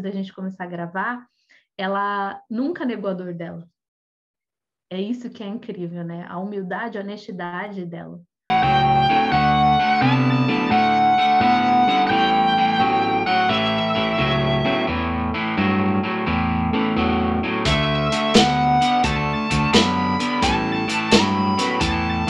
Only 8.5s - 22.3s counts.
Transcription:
Already playing: clean electric guitar A2 E3, lead electric guitar F#5
8.62 fingered electric bass C#2, clean electric guitar A2 F#3, lead electric guitar G5
9.09 clean electric guitar A2 F#3, reed electric piano F#3 C4 D4 E4 A4
9.32 fingered electric bass D2, clean electric guitar D3 A3, lead electric guitar F#5
9.80 clean electric guitar D3 A3
10.01 fingered electric bass C3, clean electric guitar D3 B3, lead electric guitar A5
10.48 clean electric guitar D3 B3, reed electric piano F#3 A3 D4 E4 A4
10.71 fingered electric bass A2, clean electric guitar D3 A3, lead electric guitar F#5
11.18 clean electric guitar D3 A3
11.40 fingered electric bass A2, clean electric guitar D3 B3, lead electric guitar F#5
11.87 clean electric guitar D3 B3, reed electric piano G3 B3 C#4 E4 A4
12.07 fingered electric bass A1, clean electric guitar A2, lead electric guitar F#5 G5
12.11 clean electric guitar E3
12.58 clean electric guitar A2 E3
12.79 fingered electric bass A1, clean electric guitar A2 F#3, reed electric piano A3 B3 C#4 E4 A4
13.27 clean electric guitar A2 F#3, lead electric guitar F#5
13.49 fingered electric bass A1, clean electric guitar A2 E3, lead electric guitar E5
13.95 fingered electric bass A1, clean electric guitar A2 E3
14.18 fingered electric bass C#2, clean electric guitar A2 F#3
14.64 clean electric guitar A2 F#3, reed electric piano A3 B3 C#4 E4 G5
14.87 fingered electric bass E2, clean electric guitar A2 E3
15.34 clean electric guitar A2 E3
15.57 fingered electric bass G2, clean electric guitar A2 F#3
16.03 clean electric guitar A2 F#3
16.26 fingered electric bass E2, clean electric guitar A2 E3
16.73 clean electric guitar A2 E3, reed electric piano A3 B3 C#4 E4 A4
16.96 fingered electric bass E2, clean electric guitar A2 F#3
17.44 clean electric guitar A2 F#3
17.65 fingered electric bass D2, clean electric guitar D3 A3, lead electric guitar E5, kick, snare, closed hi-hat
18.12 clean electric guitar D3 A3, closed hi-hat
18.34 fingered electric bass D2, clean electric guitar D3 B3, lead electric guitar F#5, snare, closed hi-hat
18.81 clean electric guitar D3 B3, closed hi-hat
19.03 fingered electric bass D2, clean electric guitar D3 A3, lead electric guitar A5, kick, closed hi-hat
19.50 fingered electric bass D2, clean electric guitar D3 A3, kick, closed hi-hat
19.73 fingered electric bass F#2, clean electric guitar D3 B3, lead electric guitar B5, snare, closed hi-hat
20.20 clean electric guitar D3 B3, closed hi-hat
20.41 fingered electric bass A1, clean electric guitar A2 E3, reed electric piano G3 B3 C#4 E4 A4, lead electric guitar A5, kick, snare, closed hi-hat
20.88 clean electric guitar A2 E3, closed hi-hat
21.11 fingered electric bass G2, clean electric guitar A2 F#3, lead electric guitar B5, snare, closed hi-hat
21.58 clean electric guitar A2 F#3, reed electric piano A3 B3 C#4 E4 B4, snare, closed hi-hat
21.80 fingered electric bass E2, clean electric guitar A2 E3, lead electric guitar A5, kick, closed hi-hat

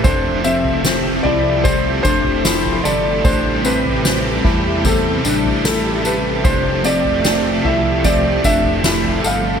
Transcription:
Already playing: string machine C3 G4
0.04 analog synth bass F1, overdriven electric guitar F3 A3 C4 E4 A4, string machine F3 A3, clean electric guitar D4, felt piano C5, kick, floor tom, tambourine
0.44 overdriven electric guitar C4 E4 A4, felt piano E5, tambourine
0.65 floor tom
0.84 overdriven electric guitar A3 C4 E4 A4, snare, tambourine
1.23 analog synth bass C2, overdriven electric guitar C4 E4 A4, felt piano D5, floor tom
1.64 overdriven electric guitar F3 A3 C4 E4 A4, felt piano C5, kick, floor tom, tambourine
2.03 analog synth bass F1, clean electric guitar D4, overdriven electric guitar E4 A4, felt piano C5, kick, tambourine
2.07 overdriven electric guitar C4
2.25 floor tom
2.45 overdriven electric guitar A3 C4 E4 A4, snare, tambourine
2.65 floor tom
2.84 analog synth bass G1, overdriven electric guitar E4 A4, felt piano D5, tambourine
2.88 overdriven electric guitar C4
3.24 analog synth bass A1, overdriven electric guitar A2 E3 G3 C4 E4 A4, string machine G3 A3, clean electric guitar D4, felt piano C5, kick, floor tom, tambourine
3.64 overdriven electric guitar G3 C4 E4 A4, felt piano B4, tambourine
3.85 floor tom
4.05 overdriven electric guitar G3 C4 E4 A4, snare, tambourine
4.45 analog synth bass E2, overdriven electric guitar G3 C4 E4 A4, kick, floor tom
4.85 overdriven electric guitar A2 E3 G3 C4 E4 A4, felt piano A4, kick, floor tom, tambourine
5.24 analog synth bass A1, overdriven electric guitar G3 C4 E4 A4, clean electric guitar D4, tambourine
5.45 floor tom
5.64 overdriven electric guitar G3 C4 E4 A4, felt piano A4, snare, tambourine
6.04 overdriven electric guitar G3 C4 E4 A4, felt piano B4, tambourine
6.43 analog synth bass F1, overdriven electric guitar F3 A3 C4 E4 A4, string machine F3, clean electric guitar D4, felt piano C5, kick, floor tom, tambourine
6.84 overdriven electric guitar C4 E4 A4, felt piano D5, tambourine
7.05 floor tom
7.23 overdriven electric guitar A3 C4 E4 A4, snare, tambourine
7.63 analog synth bass C2, overdriven electric guitar C4 E4 A4, felt piano E5, floor tom
8.04 overdriven electric guitar F3 A3 C4 E4 A4, felt piano D5, kick, floor tom, tambourine
8.44 analog synth bass F1, overdriven electric guitar C4 E4 A4, clean electric guitar D4, felt piano E5, kick, tambourine
8.64 floor tom
8.84 overdriven electric guitar A3 C4 E4 A4, snare, tambourine
9.04 floor tom
9.24 analog synth bass G1, overdriven electric guitar C4 A4, felt piano F5, tambourine

